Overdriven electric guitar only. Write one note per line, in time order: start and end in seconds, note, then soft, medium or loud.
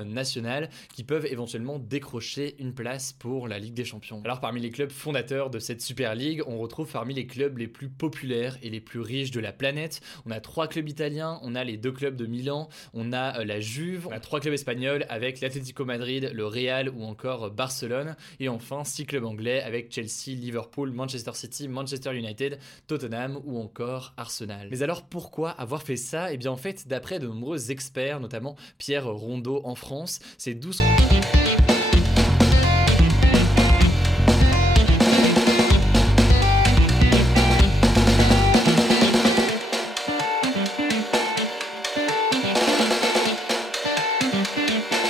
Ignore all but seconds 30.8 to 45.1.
30.80 30.97 A4 medium
30.98 31.03 C4 loud
31.10 31.17 G3 medium
31.33 31.44 D4 medium
31.45 31.53 A3 medium
31.68 31.91 A4 medium
31.93 31.97 F3 loud
32.52 32.62 C4 medium
32.63 32.86 F4 medium
32.87 32.91 A3 loud
32.99 33.06 E3 medium
33.23 33.33 C4 medium
33.34 33.41 F3 medium
33.57 33.80 F4 medium
33.81 33.86 F3 loud
34.41 34.51 C4 medium
34.52 34.75 F4 medium
34.75 34.80 A3 loud
34.88 34.95 E3 medium
35.11 35.22 C4 medium
35.23 35.30 F3 medium
35.47 35.69 F4 medium
35.70 35.75 G3 loud
36.30 36.40 B3 medium
36.41 36.64 G4 medium
36.65 36.69 B3 loud
36.77 36.84 E3 medium
37.01 37.11 B3 medium
37.12 37.20 G3 medium
37.36 37.58 G4 medium
37.60 37.64 G3 loud
38.19 38.29 B3 medium
38.31 38.53 G4 medium
38.54 38.58 B3 loud
38.66 38.73 E3 medium
38.90 39.00 B3 medium
39.01 39.09 G3 medium
39.25 39.47 G4 medium
39.48 39.53 A3 medium
40.08 40.18 D4 medium
40.19 40.42 A4 medium
40.43 40.47 C4 medium
40.55 40.62 G3 medium
40.78 40.89 D4 medium
40.90 40.98 A3 medium
41.14 41.36 A4 medium
41.37 41.42 A3 medium
41.96 42.07 D4 medium
42.08 42.31 A4 medium
42.31 42.36 C4 medium
42.44 42.51 G3 medium
42.67 42.78 D4 medium
42.79 42.86 A3 medium
43.02 43.25 A4 medium
43.25 43.30 A3 medium
43.85 43.96 D4 medium
43.97 44.19 A4 medium
44.21 44.25 C4 medium
44.33 44.40 G3 medium
44.57 44.67 D4 medium
44.68 44.75 A3 medium
44.91 45.09 A4 medium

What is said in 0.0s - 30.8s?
national qui peuvent éventuellement décrocher une place pour la Ligue des Champions. Alors parmi les clubs fondateur de cette Super League, on retrouve parmi les clubs les plus populaires et les plus riches de la planète. On a trois clubs italiens, on a les deux clubs de Milan, on a euh, la Juve, on a trois clubs espagnols avec l'Atlético Madrid, le Real ou encore Barcelone, et enfin six clubs anglais avec Chelsea, Liverpool, Manchester City, Manchester United, Tottenham ou encore Arsenal. Mais alors pourquoi avoir fait ça? Eh bien en fait, d'après de nombreux experts, notamment Pierre Rondeau en France, ces 12